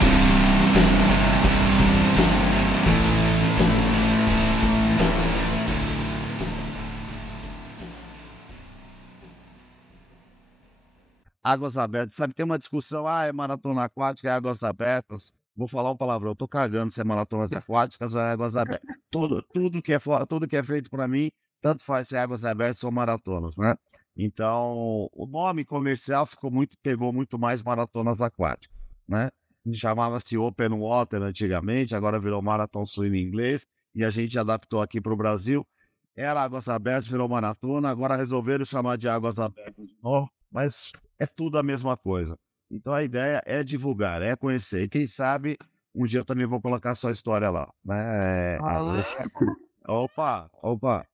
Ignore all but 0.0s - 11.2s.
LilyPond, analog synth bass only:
\new Staff \with { instrumentName = "Analog synth bass" } { \clef bass \time 4/4 \key b \phrygian \tempo 4 = 85 c,,4 e,,8 g,,8 a,,4 g,,4 | a,,4 g,,4 c,,8 a,,8 d,,4 | a,,4 d,,8 e,,8 fis,,4 ais,,4 | b,,,4 a,,4 d,,8 b,,,8 e,,4 | }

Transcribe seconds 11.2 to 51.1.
Águas Abertas. Sabe, tem uma discussão, ah, é maratona aquática, é Águas Abertas. Vou falar um palavrão, eu tô cagando se é maratonas aquáticas ou é águas abertas. Tudo, tudo, que é, tudo que é feito para mim, tanto faz se é águas abertas ou maratonas, né? Então, o nome comercial ficou muito, pegou muito mais maratonas aquáticas, né? Chamava-se Open Water antigamente, agora virou Marathon Swim em inglês, e a gente adaptou aqui para o Brasil. Era Águas Abertas, virou maratona, agora resolveram chamar de Águas Abertas de novo, mas é tudo a mesma coisa. Então a ideia é divulgar, é conhecer. E quem sabe um dia eu também vou colocar sua história lá. Né? Opa, opa.